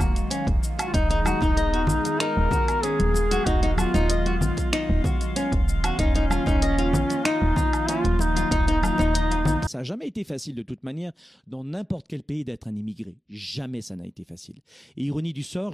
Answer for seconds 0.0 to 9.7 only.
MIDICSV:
0, 0, Header, 1, 7, 480
1, 0, Start_track
1, 0, Tempo, 631579
1, 711, Time_signature, 4, 2, 24, 8
1, 7350, End_track
2, 0, Start_track
2, 0, Title_t, "Synth texture"
2, 0, Program_c, 0, 99
2, 715, Note_on_c, 0, 65, 78
2, 715, Note_on_c, 0, 77, 79
2, 7350, Note_off_c, 0, 65, 0
2, 7350, Note_off_c, 0, 77, 0
2, 7350, End_track
3, 0, Start_track
3, 0, Title_t, "Duduk"
3, 0, Program_c, 1, 69
3, 0, Note_on_c, 1, 58, 84
3, 233, Note_off_c, 1, 58, 0
3, 662, Note_on_c, 1, 65, 71
3, 721, Note_on_c, 1, 63, 120
3, 733, Note_off_c, 1, 65, 0
3, 1672, Note_on_c, 1, 70, 127
3, 1684, Note_off_c, 1, 63, 0
3, 2152, Note_on_c, 1, 68, 117
3, 2163, Note_off_c, 1, 70, 0
3, 2630, Note_on_c, 1, 66, 115
3, 2641, Note_off_c, 1, 68, 0
3, 2818, Note_off_c, 1, 66, 0
3, 2823, Note_on_c, 1, 66, 65
3, 2874, Note_on_c, 1, 65, 97
3, 2885, Note_off_c, 1, 66, 0
3, 3593, Note_off_c, 1, 65, 0
3, 4548, Note_on_c, 1, 61, 113
3, 5512, Note_on_c, 1, 63, 117
3, 5523, Note_off_c, 1, 61, 0
3, 5992, Note_on_c, 1, 65, 115
3, 6003, Note_off_c, 1, 63, 0
3, 6234, Note_on_c, 1, 63, 121
3, 6245, Note_off_c, 1, 65, 0
3, 7350, Note_off_c, 1, 63, 0
3, 7350, End_track
4, 0, Start_track
4, 0, Title_t, "Nylon-string guitar"
4, 0, Program_c, 2, 24
4, 0, Note_on_c, 2, 66, 69
4, 220, Note_off_c, 2, 66, 0
4, 231, Note_on_c, 2, 61, 88
4, 350, Note_off_c, 2, 61, 0
4, 598, Note_on_c, 2, 66, 74
4, 701, Note_off_c, 2, 66, 0
4, 712, Note_on_c, 2, 63, 104
4, 824, Note_off_c, 2, 63, 0
4, 838, Note_on_c, 2, 63, 99
4, 903, Note_off_c, 2, 63, 0
4, 952, Note_on_c, 2, 66, 80
4, 1065, Note_off_c, 2, 66, 0
4, 1078, Note_on_c, 2, 63, 95
4, 1181, Note_off_c, 2, 63, 0
4, 1192, Note_on_c, 2, 75, 82
4, 1310, Note_off_c, 2, 75, 0
4, 1318, Note_on_c, 2, 66, 78
4, 1383, Note_off_c, 2, 66, 0
4, 1674, Note_on_c, 2, 63, 96
4, 1901, Note_off_c, 2, 63, 0
4, 1912, Note_on_c, 2, 66, 69
4, 2140, Note_off_c, 2, 66, 0
4, 2152, Note_on_c, 2, 61, 89
4, 2270, Note_off_c, 2, 61, 0
4, 2517, Note_on_c, 2, 66, 80
4, 2620, Note_off_c, 2, 66, 0
4, 2631, Note_on_c, 2, 63, 103
4, 2744, Note_off_c, 2, 63, 0
4, 2756, Note_on_c, 2, 63, 104
4, 2822, Note_off_c, 2, 63, 0
4, 2871, Note_on_c, 2, 66, 75
4, 2984, Note_off_c, 2, 66, 0
4, 2996, Note_on_c, 2, 63, 107
4, 3100, Note_off_c, 2, 63, 0
4, 3111, Note_on_c, 2, 75, 76
4, 3230, Note_off_c, 2, 75, 0
4, 3237, Note_on_c, 2, 66, 77
4, 3303, Note_off_c, 2, 66, 0
4, 3592, Note_on_c, 2, 63, 105
4, 3820, Note_off_c, 2, 63, 0
4, 3834, Note_on_c, 2, 66, 76
4, 4061, Note_off_c, 2, 66, 0
4, 4073, Note_on_c, 2, 61, 88
4, 4191, Note_off_c, 2, 61, 0
4, 4439, Note_on_c, 2, 66, 84
4, 4541, Note_off_c, 2, 66, 0
4, 4553, Note_on_c, 2, 63, 103
4, 4665, Note_off_c, 2, 63, 0
4, 4677, Note_on_c, 2, 63, 99
4, 4743, Note_off_c, 2, 63, 0
4, 4791, Note_on_c, 2, 65, 75
4, 4904, Note_off_c, 2, 65, 0
4, 4915, Note_on_c, 2, 63, 103
4, 5019, Note_off_c, 2, 63, 0
4, 5032, Note_on_c, 2, 75, 83
4, 5151, Note_off_c, 2, 75, 0
4, 5155, Note_on_c, 2, 65, 76
4, 5221, Note_off_c, 2, 65, 0
4, 5510, Note_on_c, 2, 63, 100
4, 5739, Note_off_c, 2, 63, 0
4, 5749, Note_on_c, 2, 65, 74
4, 5979, Note_off_c, 2, 65, 0
4, 5990, Note_on_c, 2, 61, 85
4, 6110, Note_off_c, 2, 61, 0
4, 6354, Note_on_c, 2, 65, 84
4, 6459, Note_off_c, 2, 65, 0
4, 6469, Note_on_c, 2, 63, 101
4, 6583, Note_off_c, 2, 63, 0
4, 6595, Note_on_c, 2, 63, 105
4, 6661, Note_off_c, 2, 63, 0
4, 6710, Note_on_c, 2, 65, 77
4, 6823, Note_off_c, 2, 65, 0
4, 6832, Note_on_c, 2, 63, 104
4, 6938, Note_off_c, 2, 63, 0
4, 6949, Note_on_c, 2, 75, 77
4, 7069, Note_off_c, 2, 75, 0
4, 7076, Note_on_c, 2, 65, 74
4, 7142, Note_off_c, 2, 65, 0
4, 7350, End_track
5, 0, Start_track
5, 0, Title_t, "Analog synth pad"
5, 0, Program_c, 3, 89
5, 0, Note_on_c, 3, 51, 88
5, 0, Note_on_c, 3, 54, 82
5, 0, Note_on_c, 3, 56, 82
5, 0, Note_on_c, 3, 77, 92
5, 683, Note_off_c, 3, 77, 0
5, 684, Note_off_c, 3, 54, 0
5, 711, Note_on_c, 3, 59, 76
5, 713, Note_on_c, 3, 68, 96
5, 2613, Note_off_c, 3, 68, 0
5, 2635, Note_on_c, 3, 54, 97
5, 4521, Note_off_c, 3, 56, 0
5, 4521, Note_off_c, 3, 59, 0
5, 4523, Note_off_c, 3, 51, 0
5, 4534, Note_off_c, 3, 54, 0
5, 4551, Note_on_c, 3, 51, 87
5, 4552, Note_on_c, 3, 53, 87
5, 4552, Note_on_c, 3, 58, 83
5, 4552, Note_on_c, 3, 65, 98
5, 6452, Note_off_c, 3, 65, 0
5, 6472, Note_on_c, 3, 63, 99
5, 7350, Note_off_c, 3, 51, 0
5, 7350, Note_off_c, 3, 53, 0
5, 7350, Note_off_c, 3, 58, 0
5, 7350, Note_off_c, 3, 63, 0
5, 7350, End_track
6, 0, Start_track
6, 0, Title_t, "FM bass"
6, 0, Program_c, 4, 39
6, 0, Note_on_c, 4, 27, 90
6, 171, Note_off_c, 4, 27, 0
6, 357, Note_on_c, 4, 27, 99
6, 434, Note_off_c, 4, 27, 0
6, 713, Note_on_c, 4, 27, 94
6, 1010, Note_off_c, 4, 27, 0
6, 1077, Note_on_c, 4, 27, 91
6, 1435, Note_on_c, 4, 34, 84
6, 1446, Note_off_c, 4, 27, 0
6, 1513, Note_off_c, 4, 34, 0
6, 1801, Note_on_c, 4, 27, 89
6, 1875, Note_off_c, 4, 27, 0
6, 2278, Note_on_c, 4, 27, 74
6, 2571, Note_off_c, 4, 27, 0
6, 2632, Note_on_c, 4, 27, 103
6, 2930, Note_off_c, 4, 27, 0
6, 2997, Note_on_c, 4, 27, 94
6, 3353, Note_on_c, 4, 34, 92
6, 3364, Note_off_c, 4, 27, 0
6, 3432, Note_off_c, 4, 34, 0
6, 3719, Note_on_c, 4, 27, 94
6, 3794, Note_off_c, 4, 27, 0
6, 4196, Note_on_c, 4, 27, 81
6, 4490, Note_off_c, 4, 27, 0
6, 4550, Note_on_c, 4, 27, 100
6, 4849, Note_off_c, 4, 27, 0
6, 4916, Note_on_c, 4, 27, 92
6, 5270, Note_on_c, 4, 34, 84
6, 5282, Note_off_c, 4, 27, 0
6, 5351, Note_off_c, 4, 34, 0
6, 5637, Note_on_c, 4, 27, 95
6, 5713, Note_off_c, 4, 27, 0
6, 6117, Note_on_c, 4, 27, 82
6, 6410, Note_off_c, 4, 27, 0
6, 6469, Note_on_c, 4, 27, 107
6, 6769, Note_off_c, 4, 27, 0
6, 6836, Note_on_c, 4, 27, 85
6, 7191, Note_on_c, 4, 34, 84
6, 7202, Note_off_c, 4, 27, 0
6, 7271, Note_off_c, 4, 34, 0
6, 7350, End_track
7, 0, Start_track
7, 0, Title_t, "Drums"
7, 0, Note_on_c, 9, 77, 57
7, 5, Note_on_c, 9, 82, 79
7, 75, Note_off_c, 9, 77, 0
7, 81, Note_off_c, 9, 82, 0
7, 123, Note_on_c, 9, 42, 29
7, 130, Note_on_c, 9, 82, 42
7, 199, Note_off_c, 9, 42, 0
7, 206, Note_off_c, 9, 82, 0
7, 237, Note_on_c, 9, 42, 60
7, 243, Note_on_c, 9, 82, 35
7, 313, Note_off_c, 9, 42, 0
7, 319, Note_off_c, 9, 82, 0
7, 357, Note_on_c, 9, 36, 108
7, 362, Note_on_c, 9, 42, 28
7, 433, Note_off_c, 9, 36, 0
7, 438, Note_off_c, 9, 42, 0
7, 482, Note_on_c, 9, 82, 76
7, 558, Note_off_c, 9, 82, 0
7, 602, Note_on_c, 9, 42, 42
7, 602, Note_on_c, 9, 77, 72
7, 608, Note_on_c, 9, 82, 47
7, 678, Note_off_c, 9, 42, 0
7, 678, Note_off_c, 9, 77, 0
7, 684, Note_off_c, 9, 82, 0
7, 712, Note_on_c, 9, 36, 109
7, 717, Note_on_c, 9, 42, 67
7, 723, Note_on_c, 9, 82, 34
7, 788, Note_off_c, 9, 36, 0
7, 793, Note_off_c, 9, 42, 0
7, 799, Note_off_c, 9, 82, 0
7, 834, Note_on_c, 9, 62, 54
7, 841, Note_on_c, 9, 42, 44
7, 910, Note_off_c, 9, 62, 0
7, 917, Note_off_c, 9, 42, 0
7, 949, Note_on_c, 9, 63, 75
7, 955, Note_on_c, 9, 77, 77
7, 961, Note_on_c, 9, 82, 72
7, 1025, Note_off_c, 9, 63, 0
7, 1031, Note_off_c, 9, 77, 0
7, 1037, Note_off_c, 9, 82, 0
7, 1069, Note_on_c, 9, 62, 47
7, 1077, Note_on_c, 9, 36, 111
7, 1086, Note_on_c, 9, 82, 45
7, 1145, Note_off_c, 9, 62, 0
7, 1153, Note_off_c, 9, 36, 0
7, 1162, Note_off_c, 9, 82, 0
7, 1196, Note_on_c, 9, 42, 67
7, 1202, Note_on_c, 9, 82, 34
7, 1272, Note_off_c, 9, 42, 0
7, 1278, Note_off_c, 9, 82, 0
7, 1320, Note_on_c, 9, 42, 31
7, 1396, Note_off_c, 9, 42, 0
7, 1422, Note_on_c, 9, 64, 101
7, 1440, Note_on_c, 9, 82, 77
7, 1498, Note_off_c, 9, 64, 0
7, 1516, Note_off_c, 9, 82, 0
7, 1557, Note_on_c, 9, 62, 46
7, 1559, Note_on_c, 9, 42, 28
7, 1565, Note_on_c, 9, 82, 43
7, 1633, Note_off_c, 9, 62, 0
7, 1635, Note_off_c, 9, 42, 0
7, 1641, Note_off_c, 9, 82, 0
7, 1674, Note_on_c, 9, 26, 76
7, 1674, Note_on_c, 9, 42, 69
7, 1680, Note_on_c, 9, 82, 37
7, 1750, Note_off_c, 9, 26, 0
7, 1750, Note_off_c, 9, 42, 0
7, 1756, Note_off_c, 9, 82, 0
7, 1907, Note_on_c, 9, 64, 89
7, 1911, Note_on_c, 9, 36, 99
7, 1920, Note_on_c, 9, 82, 74
7, 1983, Note_off_c, 9, 64, 0
7, 1987, Note_off_c, 9, 36, 0
7, 1996, Note_off_c, 9, 82, 0
7, 2039, Note_on_c, 9, 42, 28
7, 2039, Note_on_c, 9, 77, 55
7, 2045, Note_on_c, 9, 82, 42
7, 2115, Note_off_c, 9, 42, 0
7, 2115, Note_off_c, 9, 77, 0
7, 2121, Note_off_c, 9, 82, 0
7, 2153, Note_on_c, 9, 42, 65
7, 2160, Note_on_c, 9, 82, 33
7, 2229, Note_off_c, 9, 42, 0
7, 2236, Note_off_c, 9, 82, 0
7, 2275, Note_on_c, 9, 63, 70
7, 2278, Note_on_c, 9, 42, 29
7, 2351, Note_off_c, 9, 63, 0
7, 2354, Note_off_c, 9, 42, 0
7, 2388, Note_on_c, 9, 62, 53
7, 2399, Note_on_c, 9, 82, 81
7, 2464, Note_off_c, 9, 62, 0
7, 2475, Note_off_c, 9, 82, 0
7, 2518, Note_on_c, 9, 42, 45
7, 2523, Note_on_c, 9, 63, 55
7, 2524, Note_on_c, 9, 82, 47
7, 2594, Note_off_c, 9, 42, 0
7, 2599, Note_off_c, 9, 63, 0
7, 2600, Note_off_c, 9, 82, 0
7, 2632, Note_on_c, 9, 36, 113
7, 2635, Note_on_c, 9, 42, 68
7, 2641, Note_on_c, 9, 82, 33
7, 2708, Note_off_c, 9, 36, 0
7, 2711, Note_off_c, 9, 42, 0
7, 2717, Note_off_c, 9, 82, 0
7, 2758, Note_on_c, 9, 42, 43
7, 2758, Note_on_c, 9, 62, 50
7, 2834, Note_off_c, 9, 42, 0
7, 2834, Note_off_c, 9, 62, 0
7, 2869, Note_on_c, 9, 63, 79
7, 2873, Note_on_c, 9, 77, 79
7, 2879, Note_on_c, 9, 82, 68
7, 2945, Note_off_c, 9, 63, 0
7, 2949, Note_off_c, 9, 77, 0
7, 2955, Note_off_c, 9, 82, 0
7, 2998, Note_on_c, 9, 62, 48
7, 3004, Note_on_c, 9, 82, 46
7, 3074, Note_off_c, 9, 62, 0
7, 3080, Note_off_c, 9, 82, 0
7, 3113, Note_on_c, 9, 42, 68
7, 3119, Note_on_c, 9, 82, 36
7, 3189, Note_off_c, 9, 42, 0
7, 3195, Note_off_c, 9, 82, 0
7, 3237, Note_on_c, 9, 63, 33
7, 3239, Note_on_c, 9, 42, 31
7, 3313, Note_off_c, 9, 63, 0
7, 3315, Note_off_c, 9, 42, 0
7, 3351, Note_on_c, 9, 64, 87
7, 3360, Note_on_c, 9, 82, 75
7, 3427, Note_off_c, 9, 64, 0
7, 3436, Note_off_c, 9, 82, 0
7, 3473, Note_on_c, 9, 62, 57
7, 3477, Note_on_c, 9, 36, 61
7, 3479, Note_on_c, 9, 42, 29
7, 3485, Note_on_c, 9, 82, 41
7, 3549, Note_off_c, 9, 62, 0
7, 3553, Note_off_c, 9, 36, 0
7, 3555, Note_off_c, 9, 42, 0
7, 3561, Note_off_c, 9, 82, 0
7, 3594, Note_on_c, 9, 26, 80
7, 3594, Note_on_c, 9, 42, 73
7, 3600, Note_on_c, 9, 82, 34
7, 3670, Note_off_c, 9, 26, 0
7, 3670, Note_off_c, 9, 42, 0
7, 3676, Note_off_c, 9, 82, 0
7, 3831, Note_on_c, 9, 64, 87
7, 3832, Note_on_c, 9, 36, 94
7, 3840, Note_on_c, 9, 82, 74
7, 3907, Note_off_c, 9, 64, 0
7, 3908, Note_off_c, 9, 36, 0
7, 3916, Note_off_c, 9, 82, 0
7, 3959, Note_on_c, 9, 42, 29
7, 3965, Note_on_c, 9, 82, 40
7, 4035, Note_off_c, 9, 42, 0
7, 4041, Note_off_c, 9, 82, 0
7, 4075, Note_on_c, 9, 42, 66
7, 4082, Note_on_c, 9, 82, 34
7, 4151, Note_off_c, 9, 42, 0
7, 4158, Note_off_c, 9, 82, 0
7, 4196, Note_on_c, 9, 36, 107
7, 4200, Note_on_c, 9, 42, 33
7, 4272, Note_off_c, 9, 36, 0
7, 4276, Note_off_c, 9, 42, 0
7, 4320, Note_on_c, 9, 82, 71
7, 4396, Note_off_c, 9, 82, 0
7, 4438, Note_on_c, 9, 42, 45
7, 4438, Note_on_c, 9, 77, 86
7, 4444, Note_on_c, 9, 82, 43
7, 4514, Note_off_c, 9, 42, 0
7, 4514, Note_off_c, 9, 77, 0
7, 4520, Note_off_c, 9, 82, 0
7, 4551, Note_on_c, 9, 36, 119
7, 4551, Note_on_c, 9, 42, 66
7, 4557, Note_on_c, 9, 82, 32
7, 4627, Note_off_c, 9, 36, 0
7, 4627, Note_off_c, 9, 42, 0
7, 4633, Note_off_c, 9, 82, 0
7, 4671, Note_on_c, 9, 62, 55
7, 4678, Note_on_c, 9, 42, 47
7, 4747, Note_off_c, 9, 62, 0
7, 4754, Note_off_c, 9, 42, 0
7, 4789, Note_on_c, 9, 63, 71
7, 4794, Note_on_c, 9, 77, 82
7, 4800, Note_on_c, 9, 82, 72
7, 4865, Note_off_c, 9, 63, 0
7, 4870, Note_off_c, 9, 77, 0
7, 4876, Note_off_c, 9, 82, 0
7, 4910, Note_on_c, 9, 62, 57
7, 4916, Note_on_c, 9, 36, 105
7, 4925, Note_on_c, 9, 82, 43
7, 4986, Note_off_c, 9, 62, 0
7, 4992, Note_off_c, 9, 36, 0
7, 5001, Note_off_c, 9, 82, 0
7, 5032, Note_on_c, 9, 42, 72
7, 5038, Note_on_c, 9, 82, 35
7, 5108, Note_off_c, 9, 42, 0
7, 5114, Note_off_c, 9, 82, 0
7, 5156, Note_on_c, 9, 42, 33
7, 5232, Note_off_c, 9, 42, 0
7, 5268, Note_on_c, 9, 64, 97
7, 5278, Note_on_c, 9, 82, 73
7, 5344, Note_off_c, 9, 64, 0
7, 5354, Note_off_c, 9, 82, 0
7, 5393, Note_on_c, 9, 62, 51
7, 5398, Note_on_c, 9, 42, 32
7, 5404, Note_on_c, 9, 82, 42
7, 5469, Note_off_c, 9, 62, 0
7, 5474, Note_off_c, 9, 42, 0
7, 5480, Note_off_c, 9, 82, 0
7, 5512, Note_on_c, 9, 26, 80
7, 5512, Note_on_c, 9, 42, 71
7, 5518, Note_on_c, 9, 82, 35
7, 5588, Note_off_c, 9, 26, 0
7, 5588, Note_off_c, 9, 42, 0
7, 5594, Note_off_c, 9, 82, 0
7, 5746, Note_on_c, 9, 64, 79
7, 5750, Note_on_c, 9, 36, 98
7, 5758, Note_on_c, 9, 82, 72
7, 5822, Note_off_c, 9, 64, 0
7, 5826, Note_off_c, 9, 36, 0
7, 5834, Note_off_c, 9, 82, 0
7, 5877, Note_on_c, 9, 42, 31
7, 5877, Note_on_c, 9, 77, 60
7, 5883, Note_on_c, 9, 82, 40
7, 5953, Note_off_c, 9, 42, 0
7, 5953, Note_off_c, 9, 77, 0
7, 5959, Note_off_c, 9, 82, 0
7, 5992, Note_on_c, 9, 42, 69
7, 5998, Note_on_c, 9, 82, 31
7, 6068, Note_off_c, 9, 42, 0
7, 6074, Note_off_c, 9, 82, 0
7, 6111, Note_on_c, 9, 63, 76
7, 6117, Note_on_c, 9, 42, 33
7, 6187, Note_off_c, 9, 63, 0
7, 6193, Note_off_c, 9, 42, 0
7, 6224, Note_on_c, 9, 62, 60
7, 6238, Note_on_c, 9, 82, 74
7, 6300, Note_off_c, 9, 62, 0
7, 6314, Note_off_c, 9, 82, 0
7, 6355, Note_on_c, 9, 63, 61
7, 6358, Note_on_c, 9, 42, 49
7, 6364, Note_on_c, 9, 82, 44
7, 6431, Note_off_c, 9, 63, 0
7, 6434, Note_off_c, 9, 42, 0
7, 6440, Note_off_c, 9, 82, 0
7, 6470, Note_on_c, 9, 36, 109
7, 6474, Note_on_c, 9, 42, 72
7, 6480, Note_on_c, 9, 82, 35
7, 6546, Note_off_c, 9, 36, 0
7, 6550, Note_off_c, 9, 42, 0
7, 6556, Note_off_c, 9, 82, 0
7, 6591, Note_on_c, 9, 62, 56
7, 6597, Note_on_c, 9, 42, 49
7, 6667, Note_off_c, 9, 62, 0
7, 6673, Note_off_c, 9, 42, 0
7, 6710, Note_on_c, 9, 63, 84
7, 6713, Note_on_c, 9, 77, 81
7, 6720, Note_on_c, 9, 82, 76
7, 6786, Note_off_c, 9, 63, 0
7, 6789, Note_off_c, 9, 77, 0
7, 6796, Note_off_c, 9, 82, 0
7, 6825, Note_on_c, 9, 62, 56
7, 6845, Note_on_c, 9, 82, 46
7, 6901, Note_off_c, 9, 62, 0
7, 6921, Note_off_c, 9, 82, 0
7, 6955, Note_on_c, 9, 42, 75
7, 6961, Note_on_c, 9, 82, 33
7, 7031, Note_off_c, 9, 42, 0
7, 7037, Note_off_c, 9, 82, 0
7, 7068, Note_on_c, 9, 63, 38
7, 7080, Note_on_c, 9, 42, 33
7, 7144, Note_off_c, 9, 63, 0
7, 7156, Note_off_c, 9, 42, 0
7, 7185, Note_on_c, 9, 64, 98
7, 7201, Note_on_c, 9, 82, 69
7, 7261, Note_off_c, 9, 64, 0
7, 7277, Note_off_c, 9, 82, 0
7, 7314, Note_on_c, 9, 62, 54
7, 7315, Note_on_c, 9, 36, 61
7, 7320, Note_on_c, 9, 42, 32
7, 7326, Note_on_c, 9, 82, 42
7, 7350, Note_off_c, 9, 36, 0
7, 7350, Note_off_c, 9, 42, 0
7, 7350, Note_off_c, 9, 62, 0
7, 7350, Note_off_c, 9, 82, 0
7, 7350, End_track
0, 0, End_of_file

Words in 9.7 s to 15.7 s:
Ça a jamais été facile de toute manière dans n'importe quel pays d'être un immigré. Jamais ça n'a été facile. Et ironie du sort,